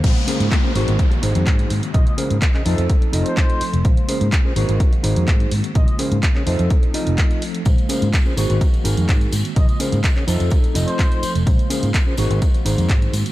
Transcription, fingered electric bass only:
X:1
M:4/4
L:1/16
Q:1/4=126
K:Bbm
V:1 name="Fingered electric bass" clef=bass
B,,, z2 A,, z2 A,,, A,,, z2 A,,, F,, A,, z A,, z | B,,, z2 A,, z2 F,, F,, z2 F,,, z4 F,,, | B,,, z2 A,, z2 A,,, A,,, z2 A,,, F,, A,, z A,, z | B,,, z2 A,, z2 F,, F,, z3 F,,, z4 |
B,,, z2 A,, z2 A,,, A,,, z2 A,,, F,, A,, z A,, z | B,,, z2 A,, z2 F,, F,, z2 F,,, z4 F,,, | B,,, z2 A,, z2 A,,, A,,, z2 A,,, F,, z2 A,, z |]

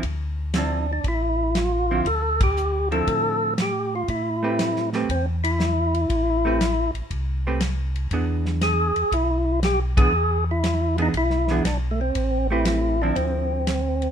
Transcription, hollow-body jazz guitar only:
X:1
M:4/4
L:1/8
Q:"Swing" 1/4=119
K:Am
V:1 name="Hollow-body jazz guitar"
z2 [D,F,CE] z4 [D,F,CE] | z3 [D,F,CE]3 z2 | z [A,CGB]2 [A,CGB] z4 | z [A,CGB] z3 [A,CGB] z2 |
[E,B,D^G]3 z4 [E,B,DG] | z3 [E,B,D^G] z [E,B,DG] z2 | z [A,CGB]2 [D,F,CE]3 z2 |]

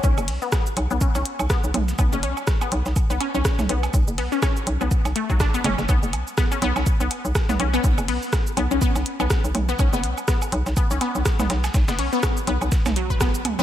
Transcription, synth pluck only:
X:1
M:4/4
L:1/16
Q:"Swing 16ths" 1/4=123
K:F#phr
V:1 name="Synth pluck"
C z2 B, z3 B, C C z2 B, z3 | B, C C z2 B, z3 B, C C z2 B, z | z2 B, C C z2 B, z2 A, F, D B, C z | B, z3 B, C B, z2 B, z3 B, C B, |
z2 B, z3 B, C B, z2 B, z3 B, | C B, z2 B, z3 B, C B, z2 B, z2 | z B, C B, z2 B, z3 F, B B, z2 B, |]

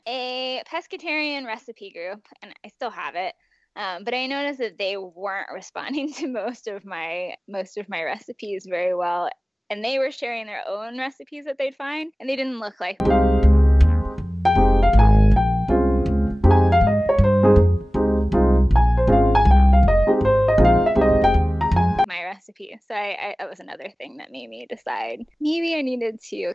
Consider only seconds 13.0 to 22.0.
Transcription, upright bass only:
X:1
M:3/4
L:1/8
Q:"Swing" 1/4=159
K:Fm
V:1 name="Upright bass" clef=bass
C,,2 D,,2 E,, z | F,,2 F,,,2 A,,,2 | B,,,2 C,,2 D,, z | F,,2 A,, z G,,2 |
F,, z D,,2 C,,2 | B,,,2 A,,,2 C,,2 | F,,, z A,,,2 B,,, z | (3C,, A,,, F,,, E,,2 F,, z |]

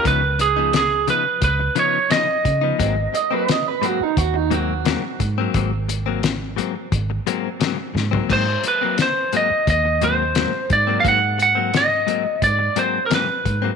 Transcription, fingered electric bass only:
X:1
M:4/4
L:1/8
Q:1/4=87
K:Abmix
V:1 name="Fingered electric bass" clef=bass
D,,4 D,, z2 D, | A,,, z3 E,,3 A,, | A,,,4 A,,, z2 A,, | A,, z3 E,,3 A,, |
A,,4 A,, z2 A,, |]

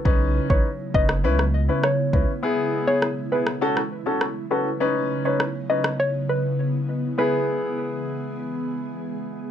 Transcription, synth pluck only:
X:1
M:4/4
L:1/16
Q:1/4=101
K:E
V:1 name="Synth pluck"
z3 c z2 d z4 z c3 z | z3 c z2 B z6 z B z | z3 c z2 d z c z B z4 z | B12 z4 |]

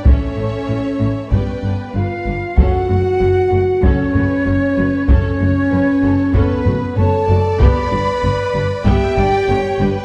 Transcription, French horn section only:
X:1
M:4/4
L:1/8
Q:1/4=96
K:F#phr
V:1 name="French horn section"
C4 B,2 ^E2 | F4 C4 | C4 B,2 A2 | B4 G4 |]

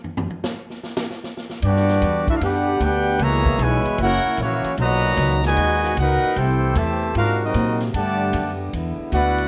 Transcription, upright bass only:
X:1
M:4/4
L:1/8
Q:"Swing" 1/4=152
K:Bphr
V:1 name="Upright bass" clef=bass
z8 | G,,2 E,,2 F,,2 D,,2 | ^C,,2 B,,, z F,,, z ^A,,, z | B,,,2 ^C,,2 ^D,,2 C,, z |
C,,2 E,,2 _A,,2 _B,,2 | G,,2 F,,2 E,, z D,,2 |]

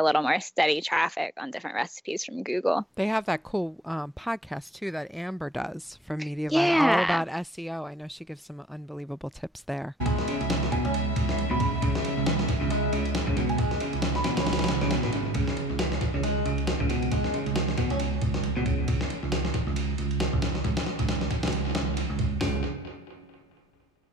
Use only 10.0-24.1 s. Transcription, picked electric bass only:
X:1
M:4/4
L:1/16
Q:"Swing 16ths" 1/4=136
K:C#m
V:1 name="Picked electric bass" clef=bass
C,, z2 C,,2 z2 C,,2 z C,,2 z C,,2 z | C,, z2 C,,2 z2 C,,2 z C,,2 z C,,2 z | C,, z2 C,,2 z2 C,,2 z C,,2 z G,,,2 z | C,, z2 C,,2 z2 C,,2 z C,,2 z C,,2 z |
C,, z2 C,,2 z2 C,,2 z C,,2 z C,,2 z | C,, z2 C,,2 z2 C,,2 z C,,2 z C,,2 z | C,, z2 C,,2 z2 C,,2 z C,,2 z C,,2 z | C,,2 z12 z2 |]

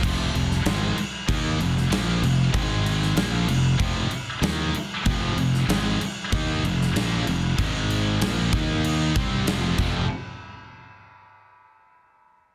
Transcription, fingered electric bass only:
X:1
M:4/4
L:1/8
Q:1/4=95
K:Fm
V:1 name="Fingered electric bass" clef=bass
F,,, F,,, A,,, z E,, F,,, B,,, F,,, | A,,,2 B,,, F,,, F,,, z E,, z | F,,, F,,, A,,, z E,, F,,, B,,, F,,, | A,,,2 B,,, E,,2 z F,,, F,,, |
z8 |]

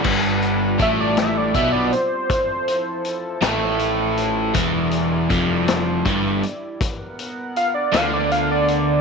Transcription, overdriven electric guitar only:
X:1
M:6/8
L:1/8
Q:3/8=53
K:Gmix
V:1 name="Overdriven electric guitar" clef=bass
[G,,G,]2 [A,,A,]2 [B,,B,] z | z3 [A,,A,]3 | [E,,E,]2 [F,,F,]2 [G,,G,] z | z3 [D,D]3 |]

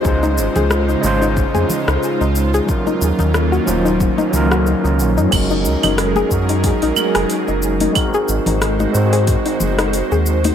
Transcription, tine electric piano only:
X:1
M:4/4
L:1/8
Q:"Swing 16ths" 1/4=91
K:Gblyd
V:1 name="Tine electric piano"
[A,DEFc]3 [A,DEFc]4- [A,DEFc] | [G,DEFB]3 [G,DEFc]2 [G,DEFB]3 | [A,DEGB]3 [A,DEGB]4- [A,DEGB] | [A,CEGB]3 [A,CEGc]4- [A,CEGc] |]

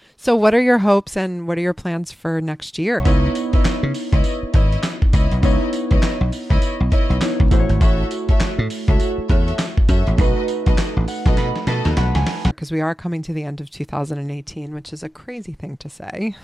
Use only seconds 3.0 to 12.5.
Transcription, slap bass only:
X:1
M:4/4
L:1/16
Q:"Swing 16ths" 1/4=101
K:C#m
V:1 name="Slap bass" clef=bass
C,,2 z3 C, z C,, z2 G,,,2 z2 C,, B,,, | C,, z2 C,, z B,,, z C,, z B,,, z B,,, z C,, A,,, G,,, | A,,,2 z3 A,, z C,, z2 E,,2 z2 F,, A,,, | B,,, z2 B,,, z A,,, z B,,, B,, z B,, D,, B,,, C,, z B,,, |]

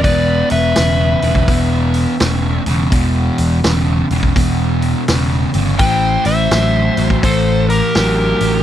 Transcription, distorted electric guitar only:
X:1
M:4/4
L:1/8
Q:"Swing" 1/4=84
K:Em
V:1 name="Distorted electric guitar" clef=bass
[E,,B,,]2 [E,,^C,] [E,,C,] [E,,B,,]2 [E,,C,] [E,,C,] | [E,,B,,]2 [E,,^C,] [E,,C,] [E,,B,,]2 [E,,C,] [E,,C,] | [A,,E,]2 [A,,F,] [A,,F,] [A,,E,]2 [A,,F,] [A,,F,] |]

